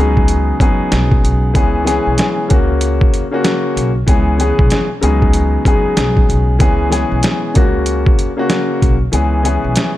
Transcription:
Already playing: upright bass C#2, grand piano C#3 F#3 G#3 B3
0.00 grand piano D#4 G#4
0.17 kick
0.28 closed hi-hat
0.60 grand piano C#3 F#3 G#3 B3 D#4 G#4, kick, closed hi-hat
0.92 upright bass B1, snare, closed hi-hat
1.11 kick
1.24 upright bass B1, closed hi-hat
1.54 upright bass C#2, grand piano E3 G#3 B3 C#4 G#4, kick, closed hi-hat
1.84 grand piano E3 G#3 B3 C#4 G#4, snare, closed hi-hat
2.06 upright bass B1
2.18 snare, closed hi-hat
2.48 upright bass C#2, grand piano C#3 A#3 C#4 F#4, kick, closed hi-hat
2.81 closed hi-hat
3.01 kick
3.14 closed hi-hat
3.31 grand piano C#3 A#3 C#4 F#4
3.44 snare, closed hi-hat
3.76 upright bass B1, closed hi-hat
4.06 upright bass C#2, grand piano E3 G#3 B3 C#4 G#4, kick, closed hi-hat
4.38 grand piano E3 G#3 B3 C#4 G#4, closed hi-hat
4.59 upright bass B1, kick
4.70 snare, closed hi-hat
5.01 upright bass C#2, grand piano C#3 F#3 G#3 B3 D#4 G#4, closed hi-hat
5.22 kick
5.33 closed hi-hat
5.65 grand piano C#3 F#3 G#3 B3 D#4 G#4, kick, closed hi-hat
5.97 upright bass B1, snare, closed hi-hat
6.17 kick
6.29 upright bass B1, closed hi-hat
6.59 upright bass C#2, grand piano E3 G#3 B3 C#4 G#4, kick, closed hi-hat
6.90 grand piano E3 G#3 B3 C#4 G#4, snare, closed hi-hat
7.12 upright bass B1
7.23 snare, closed hi-hat
7.54 upright bass C#2, grand piano C#3 A#3 C#4 F#4, kick, closed hi-hat
7.86 closed hi-hat
8.06 kick
8.19 closed hi-hat
8.37 grand piano C#3 A#3 C#4 F#4
8.50 snare, closed hi-hat
8.82 upright bass B1, kick, closed hi-hat
9.12 upright bass C#2, grand piano E3 G#3 B3 C#4 G#4, closed hi-hat
9.43 grand piano E3 G#3 B3 C#4 G#4, closed hi-hat
9.64 upright bass B1
9.76 snare, closed hi-hat

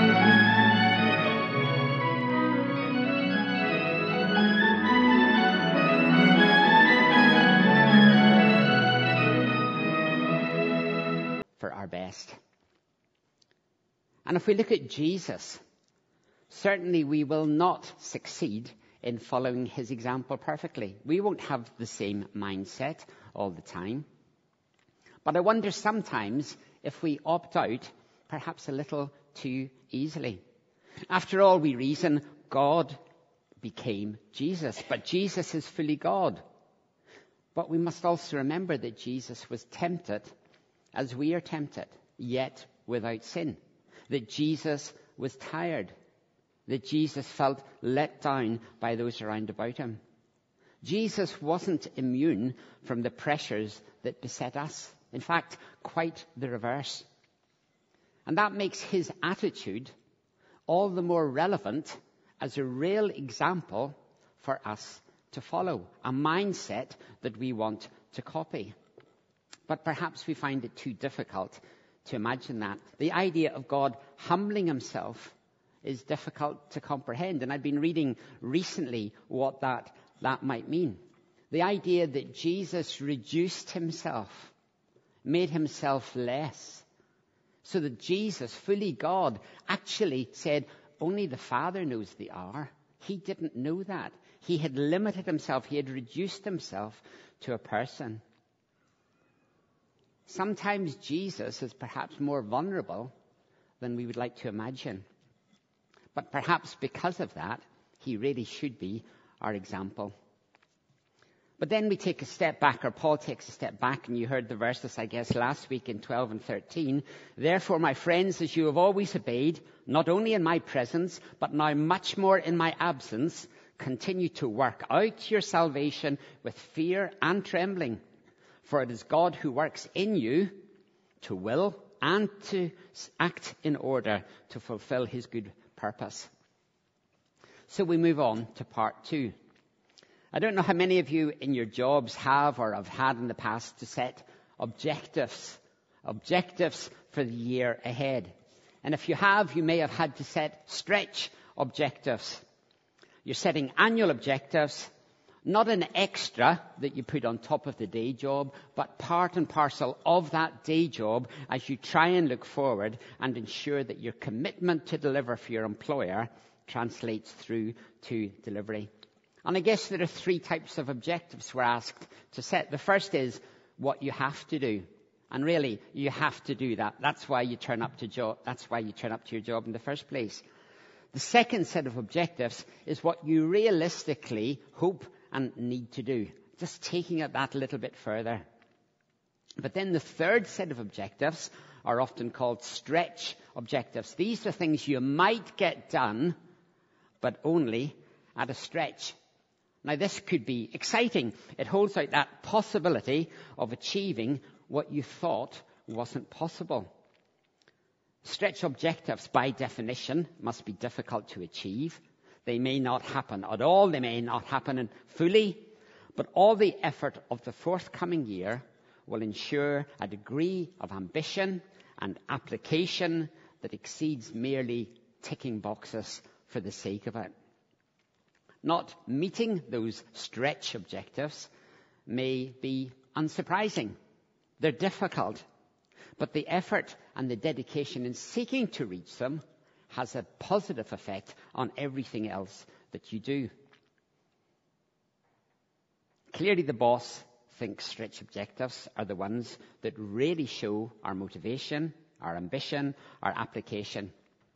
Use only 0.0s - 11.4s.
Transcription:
Already playing: double bass section A1, cello section F#3, violin section F#6
0.00 violin section F#5
0.10 viola section C#4 F#4
0.22 cello section G#3, viola section A3 A4, violin section G#5 G#6
0.36 viola section C#4 F#4
0.46 cello section A3, viola section A3 A4, violin section A5 A6
0.60 viola section C#4 F#4
0.72 cello section F#3, viola section A3 A4, violin section F#5 F#6
0.85 viola section C#4 F#4
0.97 cello section D#3, viola section A3 A4, violin section D#5 D#6
1.11 viola section C#4 F#4
1.23 cello section C#3, viola section A3 A4, violin section C#5 C#6
1.38 viola section C#4 F#4
1.50 double bass section B1, cello section C#3, viola section B3 G#4, violin section C#5 C#6
1.64 viola section E4 B4
1.77 viola section B3 G#4
1.90 viola section E4 B4
2.02 cello section B2, viola section E4, violin section B4 B5
2.29 viola section D#4
2.55 viola section C#4
2.67 cello section C#3, violin section C#5 C#6
2.80 cello section D#3, viola section B3, violin section D#5 D#6
2.93 cello section F#3, violin section F#5 F#6
3.06 cello section E3, viola section C#4, violin section E5 E6
3.19 cello section F#3, violin section F#5 F#6
3.32 cello section G#3, viola section B3, violin section G#5 G#6
3.45 cello section F#3, violin section F#5 F#6
3.58 double bass section G#1, cello section E3, viola section G#4 B4, violin section E5 E6
3.71 cello section D#3, viola section E4 G#4, violin section D#5 D#6
3.83 cello section E3, viola section G#4 B4, violin section E5 E6
3.98 viola section E4 G#4
4.10 cello section F#3, viola section G#4 B4, violin section F#5 F#6
4.23 viola section E4 G#4
4.35 cello section G#3, viola section G#4 B4, violin section G#5 G#6
4.49 viola section E4 G#4
4.61 double bass section F#2, cello section A3, viola section F#4 A4, violin section A5 A6
4.74 viola section D#4 F#4
4.86 cello section B3, viola section F#4 A4, violin section B5 B6
4.98 viola section D#4 F#4
5.12 cello section A3, viola section F#4 A4, violin section A5 A6
5.24 viola section D#4 F#4
5.37 cello section F#3, viola section F#4 A4, violin section F#5 F#6
5.49 viola section D#4 F#4
5.62 double bass section E2, viola section E4 G#4
5.74 cello section D#3, viola section C#4 E4, violin section D#5 D#6
5.88 cello section E3, viola section E4 G#4, violin section E5 E6
6.00 viola section C#4 E4
6.12 cello section F#3, viola section E4 G#4, violin section F#5 F#6
6.25 viola section C#4 E4
6.37 cello section G#3, viola section E4 G#4, violin section G#5 G#6
6.50 viola section C#4 E4
6.63 double bass section D#2, cello section A3, viola section B3 F#4, violin section A5 A6
6.75 viola section D#4 B4
6.88 cello section B3, viola section B3 F#4, violin section B5 B6
7.01 viola section D#4 B4
7.12 cello section G#3, viola section B3 F#4, violin section G#5 G#6
7.27 viola section D#4 B4
7.38 cello section F#3, viola section B3 F#4, violin section F#5 F#6
7.52 viola section D#4 B4
7.63 double bass section C#2, cello section A3, viola section C#4 A4, violin section A5 A6
7.77 viola section E4 C#5
7.88 cello section G#3, viola section C#4 A4, violin section G#5 G#6
8.03 viola section E4 C#5
8.14 cello section F#3, viola section C#4 A4, violin section F#5 F#6
8.28 viola section E4 C#5
8.39 cello section E3, viola section C#4 A4, violin section E5 E6
8.54 viola section E4 C#5
8.65 double bass section B1, cello section F#3, viola section B3 G#4, violin section F#5 F#6
8.79 viola section E4 B4
8.92 viola section B3 G#4
9.05 cello section E3, viola section E4 B4, violin section E5 E6
9.18 cello section D#3, viola section A3 A4, violin section D#5 D#6
9.32 viola section B3 B4
9.45 cello section D#3, viola section A3 A4, violin section D#5 D#6
9.59 viola section B3 B4
9.73 double bass section E2, cello section D#3, viola section G#3 G#4, violin section D#5 D#6
9.87 viola section B3 B4
10.00 viola section G#3 G#4
10.14 viola section B3 B4
10.27 cello section E3, viola section G#3 G#4, violin section E5 E6
10.40 viola section B3 B4
10.54 viola section G#3 G#4
10.67 viola section B3 B4
10.81 viola section G#3 G#4
10.95 viola section B3 B4
11.09 viola section G#3 G#4
11.22 viola section B3 B4
11.36 viola section G#3 G#4

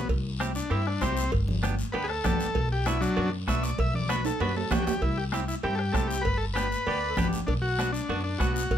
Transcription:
0.09 upright bass C2, bombo low, cowbell, high conga, long guiro
0.40 clean electric guitar C4 E4 G4, bombo rim, high conga, short guiro
0.55 transistor combo organ D4, short guiro
0.70 upright bass G2, clean electric guitar C4 E4 G4, transistor combo organ E4, cowbell, high conga, long guiro
0.87 transistor combo organ D4, bombo rim
1.01 upright bass C2, transistor combo organ C4, clean electric guitar C4 E4 G4, bombo low, bombo rim, high conga, low timbale, short guiro
1.17 short guiro
1.32 upright bass G1, bombo low, cowbell, high conga, long guiro
1.48 low conga
1.63 clean electric guitar B3 D4 G4, bombo rim, high conga, short guiro
1.79 short guiro
1.92 upright bass D2, clean electric guitar B3 D4 G4, transistor combo organ B4, cowbell, high conga, long guiro
2.04 transistor combo organ G#4
2.08 transistor combo organ A4, bombo rim
2.24 upright bass G1, clean electric guitar B3 D4 G4, bombo low, bombo rim, high conga, low conga, short guiro
2.40 short guiro
2.55 upright bass B1, bombo low, cowbell, high conga, long guiro
2.72 transistor combo organ G4
2.86 clean electric guitar B3 D4 F#4, transistor combo organ E4, bombo rim, high conga, short guiro
3.01 transistor combo organ F#3 D4, short guiro
3.16 upright bass F#2, clean electric guitar B3 D4 F#4, cowbell, high conga, long guiro
3.48 upright bass B1, clean electric guitar B3 D4 F#4, transistor combo organ E5, bombo low, bombo rim, high conga, short guiro
3.63 transistor combo organ D5, short guiro
3.78 upright bass B1, transistor combo organ E5, bombo low, cowbell, high conga, long guiro
3.94 transistor combo organ D5, low conga
4.09 clean electric guitar B3 D4 F#4, transistor combo organ B4, bombo rim, high conga, short guiro
4.25 transistor combo organ A4, high timbale, short guiro
4.40 upright bass F#2, clean electric guitar B3 D4 F#4, transistor combo organ B4, cowbell, high conga, low timbale, long guiro
4.56 transistor combo organ A4, low timbale
4.71 upright bass E2, clean electric guitar B3 D4 F#4, transistor combo organ G4, bombo low, bombo rim, high conga, low conga, low timbale, short guiro
4.82 transistor combo organ F#4
4.87 upright bass D2, transistor combo organ G4, low timbale, short guiro
5.02 upright bass C2, transistor combo organ E4, bombo low, cowbell, high conga, long guiro
5.18 transistor combo organ G4
5.32 clean electric guitar C4 E4 G4, transistor combo organ E4, bombo rim, high conga, short guiro
5.48 transistor combo organ E4, short guiro
5.63 upright bass G2, clean electric guitar C4 E4 G4, transistor combo organ G4, cowbell, high conga, long guiro
5.75 transistor combo organ G4 A4, bombo rim
5.92 upright bass C2, clean electric guitar C4 E4 G4, transistor combo organ A4, bombo low, bombo rim, high conga, low timbale, short guiro
6.08 transistor combo organ G4, short guiro
6.22 upright bass G1, transistor combo organ B4, bombo low, cowbell, high conga, long guiro
6.38 transistor combo organ A4
6.54 clean electric guitar B3 D4 G4, transistor combo organ B4, bombo rim, high conga, short guiro
6.72 short guiro
6.87 upright bass D2, clean electric guitar B3 D4 G4, accordion D5, cowbell, high conga, long guiro
7.10 accordion A4
7.17 upright bass G1, clean electric guitar B3 D4 G4, accordion G4, bombo low, bombo rim, high conga, low conga, short guiro
7.33 short guiro
7.47 upright bass B1, transistor combo organ D4, bombo low, cowbell, high conga, long guiro
7.62 transistor combo organ F#4
7.79 clean electric guitar B3 D4 F#4, bombo rim, high conga, short guiro
7.93 transistor combo organ D4, short guiro
8.09 upright bass F#2, clean electric guitar B3 D4 F#4, cowbell, high conga, long guiro
8.24 transistor combo organ D4
8.38 upright bass B1, clean electric guitar B3 D4 F#4, transistor combo organ F#4, bombo low, bombo rim, high conga, short guiro
8.54 transistor combo organ F#4, short guiro
8.71 upright bass B1, bombo low, cowbell, high conga, long guiro

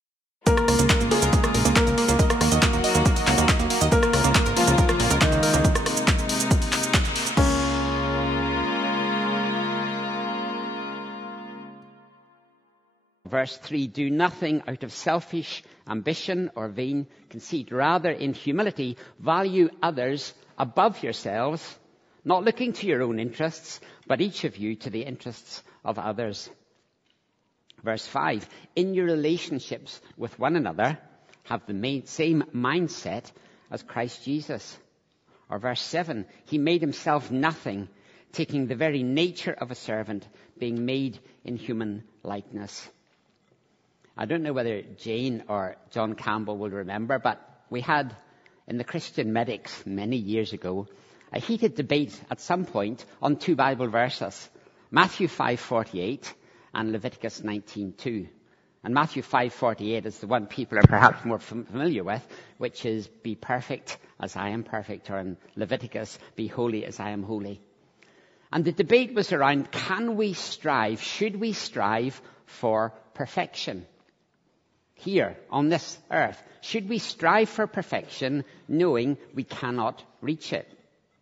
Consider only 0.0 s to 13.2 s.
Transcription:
0.47 string section C#3 G#3 A#3 F4, synth arpeggio sound A#3, grand piano A#3 A#4, kick, closed hi-hat, shaker
0.57 synth arpeggio sound A#4, cross-stick, shaker
0.68 analog synth bass C#2, synth arpeggio sound A#3, cross-stick, open hi-hat
0.79 analog synth bass C#2, synth arpeggio sound A#3, closed hi-hat, shaker
0.90 synth arpeggio sound A#4, kick, clap, closed hi-hat, shaker
1.00 analog synth bass G#1, synth arpeggio sound A#3, shaker
1.11 grand piano G#3 G#4, synth arpeggio sound A#3, open hi-hat
1.22 analog synth bass C#2, synth arpeggio sound A#4, closed hi-hat, shaker
1.33 synth arpeggio sound A#3, kick, closed hi-hat, shaker
1.44 synth arpeggio sound A#3, cross-stick, shaker
1.54 analog synth bass A#1, synth arpeggio sound A#4, open hi-hat
1.65 analog synth bass C#2, synth arpeggio sound A#3, closed hi-hat, shaker
1.76 synth arpeggio sound A#3, grand piano A#3 A#4, kick, clap, closed hi-hat, shaker
1.87 analog synth bass C#2, synth arpeggio sound A#4, closed hi-hat, shaker
1.98 synth arpeggio sound A#3, open hi-hat
2.08 analog synth bass C#2, synth arpeggio sound A#3, closed hi-hat, shaker
2.19 string section D#3 F#3 F#4, synth arpeggio sound D#5, kick, closed hi-hat, shaker
2.30 synth arpeggio sound A#3, cross-stick, closed hi-hat, shaker
2.41 analog synth bass D#2, synth arpeggio sound A#3, cross-stick, open hi-hat
2.52 analog synth bass D#2, synth arpeggio sound D#5, closed hi-hat, shaker
2.62 synth arpeggio sound A#3, kick, clap, closed hi-hat, shaker
2.73 analog synth bass D#1, synth arpeggio sound A#3, closed hi-hat, shaker
2.84 synth arpeggio sound D#5, open hi-hat
2.95 analog synth bass D#2, synth arpeggio sound A#3, closed hi-hat, shaker
3.06 synth arpeggio sound A#3, kick, closed hi-hat, shaker
3.16 synth arpeggio sound D#5, open hi-hat, shaker
3.27 analog synth bass C#2, synth arpeggio sound A#3, clap, open hi-hat
3.38 analog synth bass D#2, synth arpeggio sound A#3, closed hi-hat, shaker
3.49 synth arpeggio sound D#5, kick, clap, closed hi-hat, shaker
3.59 analog synth bass D#2, synth arpeggio sound A#3, closed hi-hat, shaker
3.70 synth arpeggio sound A#3, open hi-hat
3.81 analog synth bass D#2, synth arpeggio sound D#5, closed hi-hat, shaker
3.92 string section C#3 G#3 F4, synth arpeggio sound A#3, grand piano A#3 A#4, kick, closed hi-hat, shaker
4.03 synth arpeggio sound A#3, cross-stick, shaker
4.13 analog synth bass C#2, synth arpeggio sound A#4, cross-stick, open hi-hat
4.24 analog synth bass C#2, synth arpeggio sound A#3, closed hi-hat, shaker
4.35 synth arpeggio sound A#3, kick, clap, closed hi-hat, shaker
4.46 analog synth bass G#1, synth arpeggio sound A#4, shaker
4.57 grand piano F3 F4, synth arpeggio sound A#3, open hi-hat
4.67 analog synth bass C#2, synth arpeggio sound A#3, closed hi-hat, shaker
4.78 synth arpeggio sound A#4, kick, closed hi-hat, shaker
4.89 synth arpeggio sound A#3, cross-stick, shaker
5.00 analog synth bass A#1, synth arpeggio sound A#3, open hi-hat
5.10 analog synth bass C#2, synth arpeggio sound A#4, closed hi-hat, shaker
5.21 grand piano D#3 D#4, synth arpeggio sound A#3, kick, clap, closed hi-hat, shaker
5.32 analog synth bass C#2, synth arpeggio sound A#3, closed hi-hat, shaker
5.43 synth arpeggio sound A#4, open hi-hat
5.54 analog synth bass C#2, synth arpeggio sound A#3, closed hi-hat, shaker
5.64 string section C3 D#4, kick, closed hi-hat, shaker
5.75 cross-stick, closed hi-hat, shaker
5.86 cross-stick, open hi-hat
5.97 closed hi-hat, shaker
6.08 kick, clap, closed hi-hat, shaker
6.19 closed hi-hat, shaker
6.29 open hi-hat
6.40 closed hi-hat, shaker
6.51 kick, closed hi-hat, shaker
6.62 open hi-hat, shaker
6.72 clap, open hi-hat
6.83 closed hi-hat, shaker
6.94 kick, clap, closed hi-hat, shaker
7.05 closed hi-hat, shaker
7.16 open hi-hat
7.26 closed hi-hat, shaker
7.37 analog synth bass C#2, string section C#3 G#3 A#3 F4, synth arpeggio sound A#3, grand piano C#4, kick, crash

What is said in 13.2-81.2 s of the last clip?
Verse 3, do nothing out of selfish ambition or vain conceit. Rather, in humility, value others above yourselves, not looking to your own interests, but each of you to the interests of others. Verse 5, in your relationships with one another, have the same mindset as Christ Jesus. Or verse 7, he made himself nothing, taking the very nature of a servant, being made in human likeness. I don't know whether Jane or John Campbell will remember, but we had in the Christian medics many years ago a heated debate at some point on two Bible verses, Matthew 5:48 and Leviticus 19:2. And Matthew 5:48 is the one people are perhaps more familiar with, which is be perfect as I am perfect, or in Leviticus, be holy as I am holy. And the debate was around, can we strive, should we strive for perfection? Here, on this earth, should we strive for perfection knowing we cannot reach it?